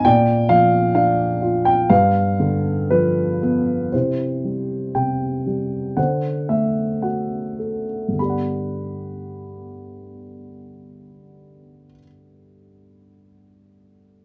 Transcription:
0.05 A#2 D5 G5
0.49 F3 F5
0.95 D4 F5
1.42 F4
1.65 G5
1.90 G2 B4 F5
2.40 D3
2.90 F3 B4
3.43 B3
3.92 C3 E4 C5
4.44 G3
4.95 C3 G5
5.46 G3
5.97 D3 C5 F#5
6.49 A3 E5
7.02 F#4 F#5
7.59 A4
8.08 G2
8.13 D3
8.17 B3 B5
8.21 G4 D5
8.29 F#5

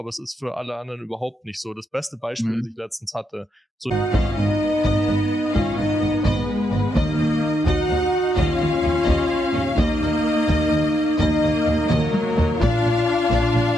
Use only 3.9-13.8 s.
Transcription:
Already playing: D#4 F#4 F#5, impact
3.90 G#1 G#2
4.13 G#1 G#2 C#4 F4 D#5 F5, taiko
4.36 G#1 G#2 B3 D#4 D#5
4.84 G#1 G#2 D#5, taiko
5.08 G#1 G#2 D#5
5.54 G#1 G#2 C#4 F4 D#5 F5, taiko
5.78 G#1 G#2 B3 D#4 D#5
6.02 G#1 G#2 D#5
6.24 G#1 G#2 G#3 B3 B4 D#5, taiko
6.72 G#1 G#2 D#5
6.95 D#2 D#3 A#3 D#4 D#5, taiko
7.18 D#2 D#5
7.65 D#2 D#4 F#4 D#5 F#5, taiko
7.89 D#2 D#5
8.36 D#2 C#4 F4 D#5 F5, taiko
8.60 D#2 D#5
8.83 D#2 D#5
9.06 D#2 D#5, taiko
9.54 D#2 D#5
9.76 D#2 A#3 D#4 D#5, taiko
10.01 D#2 D#5
10.48 D#2 D#5, taiko
10.71 D#2 D#5
11.19 D#2 A#3 D#4 D#5, taiko
11.43 D#2 D#5
11.66 D#2 D#5
11.89 D#2 F#3 A#3 A#4 D#5, taiko mid
12.14 taiko high
12.37 D#2 D#5, taiko low
12.59 A#1 A#2 D4 F4 D5 F5, taiko
12.84 A#1 A#2 D5
13.31 A#1 A#2 D5, taiko
13.54 A#1 A#2 D5

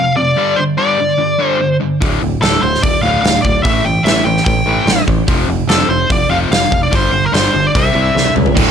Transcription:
Already playing: F2 C3 F5
0.17 F2 C3 D5
0.36 G2 D3 G3
0.56 G2 D3 C5
0.77 G2 D3 G3 D5
0.98 G2 D3
1.18 G2 D3
1.39 G2 D3 G3
1.47 C5
1.59 G2 D3
1.80 G2 D3
2.01 D1 D2 A2 D3, kick, open hi-hat
2.22 D1 D2 A2
2.41 D1 D2 A2 D3 A4, snare, open hi-hat
2.63 D1 D2 A2 C5
2.74 snare
2.83 D1 D2 A2 D5, kick, open hi-hat
3.02 D1 D2 A2 D3 F5
3.22 D1 D2 A2 F5, snare, open hi-hat
3.42 D1 D2 D5, kick
3.46 A2
3.63 A1 A2 E3 A3 E5, kick, open hi-hat
3.85 A1 A2 E3 G5
4.04 A1 A2 E3 A3 E5, snare, open hi-hat
4.24 A1 A2 E3 G5
4.37 snare
4.45 A1 A2 E3 G5, kick, open hi-hat
4.66 A1 A2 E3 A3
4.86 A1 A2 E3, snare, open hi-hat
5.08 A1 A2 E3, kick
5.28 F1 F2 C3 F3, kick, open hi-hat
5.48 F1 F2 C3
5.67 F1 F2 C3 F3 A4, snare, open hi-hat
5.89 F1 F2 C3 C5
6.10 F1 F2 C3 D5, kick, open hi-hat
6.30 F1 F2 C3 F3 F5
6.50 F1 F2 C3 F5, snare, open hi-hat
6.71 F1 F2 C3, kick
6.83 D5
6.91 G1 G2 D3 G3, kick, open hi-hat
6.95 C5
7.11 G1 G2 D3
7.26 A#4
7.32 G1 G2 D3 G3 C5, snare, open hi-hat
7.54 G1 G2 D3
7.67 D5
7.75 C2 C3 G3 C4 E5, kick, open hi-hat
7.93 C2 C3 G3 C4
8.15 C2 C3 G3, snare
8.26 high tom
8.36 C#2 C3 G3, mid tom
8.46 floor tom
8.57 D1 D2 A2 D3, kick, crash

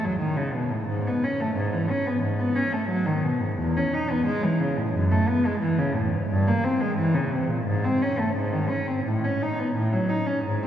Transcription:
0.04 F#3
0.19 D#3
0.37 C#3
0.53 B2
0.70 A2
0.87 G#2
1.07 B3
1.24 C#4
1.40 A3
1.56 G#2
1.73 E3
1.90 C#4
2.06 B3
2.23 G#2
2.39 B3
2.56 C#4
2.73 A3
2.88 F#3
3.05 D#3
3.23 B2
3.40 G#2
3.58 E2
3.77 C#4
3.93 D#4
4.11 B3
4.26 G#3
4.43 E3
4.60 C#3
4.77 A2
4.94 F#2
5.11 A3
5.28 B3
5.46 G#3
5.61 E3
5.79 C#3
5.95 A2
6.12 G#2
6.29 G2
6.47 A#3
6.64 C4
6.81 G#3
6.97 E3
7.14 C#3
7.33 C3
7.48 A#2
7.66 G#2
7.84 C4
8.02 C#4
8.19 A3
8.36 G#2
8.53 D#3
8.69 C#4
8.87 C4
9.05 A2
9.24 C#4
9.42 D#4
9.59 B3
9.75 A2
9.93 F#3
10.09 D#4
10.27 C#4
10.44 G#2
10.63 C4

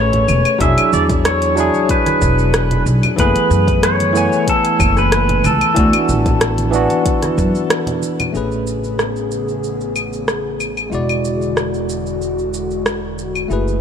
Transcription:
Already playing: A1 A3 C#4 G#4 B4 C#5
0.13 closed hi-hat, muted conga, low conga
0.28 E1, high conga, claves, shaker
0.45 closed hi-hat, claves, shaker
0.58 E1 F#3 D4 E4 E5, kick, closed hi-hat, shaker
0.63 G#4
0.77 closed hi-hat, muted conga, claves, shaker
0.93 E2 D5, high conga, shaker
1.09 kick, closed hi-hat, low conga, shaker
1.25 C#5, cross-stick, closed hi-hat, shaker
1.42 closed hi-hat, shaker
1.55 F#3 D4 E4, shaker
1.60 G#4
1.74 muted conga, shaker
1.89 B4, kick, closed hi-hat, shaker
2.06 cross-stick, closed hi-hat, high conga, shaker
2.22 E1, kick, shaker
2.39 shaker
2.54 cross-stick, closed hi-hat, shaker
2.71 closed hi-hat, low conga
2.86 B1, muted conga, shaker
3.03 closed hi-hat, low conga, claves, shaker
3.16 F#1 E3 A3 B3 B4, kick, closed hi-hat, shaker
3.21 G#4
3.36 closed hi-hat, muted conga, shaker
3.50 F#2, shaker
3.67 kick, closed hi-hat, shaker
3.83 C#5, cross-stick, closed hi-hat, shaker
4.00 closed hi-hat, high conga, shaker
4.13 E3 A3 B3, shaker
4.17 G#5
4.32 muted conga, shaker
4.47 A4, kick, closed hi-hat, shaker
4.65 closed hi-hat, shaker
4.80 F#1, kick, muted conga, claves, shaker
4.97 B4, cross-stick, shaker
5.12 cross-stick, closed hi-hat, shaker
5.29 closed hi-hat, muted conga, low conga
5.44 C#2 A4, high conga, claves, shaker
5.61 closed hi-hat, claves, shaker
5.74 D2 E3 B3 D4, kick, closed hi-hat, shaker
5.79 F#4
5.93 closed hi-hat, muted conga, claves, shaker
6.09 A1, high conga, shaker
6.26 kick, closed hi-hat, low conga, shaker
6.41 cross-stick, closed hi-hat, shaker
6.58 closed hi-hat, high conga, shaker
6.71 E3 B3 D4, shaker
6.76 F#4
6.90 closed hi-hat, muted conga, shaker
7.06 kick, closed hi-hat, shaker
7.23 cross-stick, closed hi-hat, high conga, shaker
7.38 F#2, kick, muted conga, shaker
7.55 shaker
7.70 cross-stick, closed hi-hat, shaker
7.87 closed hi-hat, low conga, shaker
8.03 muted conga, shaker
8.20 closed hi-hat, low conga, claves, shaker
8.32 A1 C#3 A3 B3 C#4 G#4, shaker
8.37 B4
8.52 shaker
8.67 shaker
8.84 shaker
8.99 cross-stick, shaker
9.16 shaker
9.31 shaker
9.49 shaker
9.64 shaker
9.81 shaker
9.96 claves, shaker
10.13 shaker
10.28 cross-stick, shaker
10.60 claves, shaker
10.77 claves, shaker
10.90 E1 D3 G#3 E4 F#4, shaker
10.95 D5
11.09 claves, shaker
11.25 shaker
11.42 shaker
11.57 cross-stick, shaker
11.74 shaker
11.89 shaker
12.06 shaker
12.22 shaker
12.39 shaker
12.54 shaker
12.71 shaker
12.86 cross-stick, shaker
13.19 shaker
13.35 claves, shaker
13.48 F#1 E3 A3 B3 E4 G#4, shaker
13.53 B4
13.68 shaker

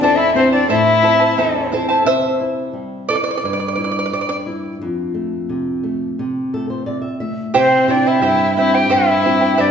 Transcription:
Already playing: C4 E4 A4
0.00 E2 D4 E4 A4 C5 D5 E5 A5
0.16 E4 E5
0.35 C4 E4 A4 C5 E5 A5
0.52 D4 E4 C5 D5 A5
0.68 A2 E4 A4 C5 E5 A5
1.02 C4 E4 A4 C5 E5 A5
1.20 E4 C5 A5
1.37 E2 E4 A4 C5 E5 A5
1.72 C4 E4 A4 C5 E5 A5
1.89 E4 C5 A5
2.05 C3 C5 E5
2.40 E4
2.73 G3
3.09 E4 A4 D5
3.15 D5
3.24 D5
3.31 D5
3.37 D5
3.44 G2 D5
3.53 D5
3.60 D5
3.68 D5
3.75 E4 D5
3.84 D5
3.91 D5
3.99 D5
4.06 D5
4.13 G3 D5
4.21 D5
4.29 D5
4.46 E4
4.82 F2
5.14 A3
5.49 C3
5.83 A3
6.19 C3
6.54 A3 A4
6.70 C5
6.86 C3 D5
7.02 E5
7.20 A3 E5
7.54 C3 E4 G4 C5 E5 G5
7.58 C4 C5
7.87 C4 E4 G4 C5 D5 E5 G5
7.92 D4
8.07 E4 C5 E5 G5
8.21 G2 E4 G4 C5 E5 G5
8.56 C4 E4 G4 C5 E5 G5
8.74 E4 G4 C5 G5
8.89 G2 E4 G4 C5 E5 G5
9.24 C4 E4 G4 C5 E5 G5
9.41 E4 C5 G5
9.58 G2 D4 E4 G4 C5 D5 E5 G5

